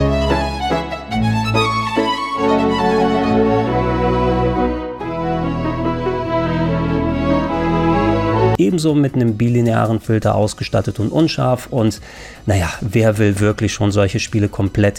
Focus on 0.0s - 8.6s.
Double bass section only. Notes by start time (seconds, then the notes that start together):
Already playing: C#2
1.13 A1
2.38 F#1
3.24 A1
3.68 B1
4.57 B1
5.01 E1
6.29 E1
7.52 E1
7.94 G#1
8.36 A1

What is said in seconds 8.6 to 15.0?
ebenso mit einem bilinearen Filter ausgestattet und unscharf und naja, wer will wirklich schon solche Spiele komplett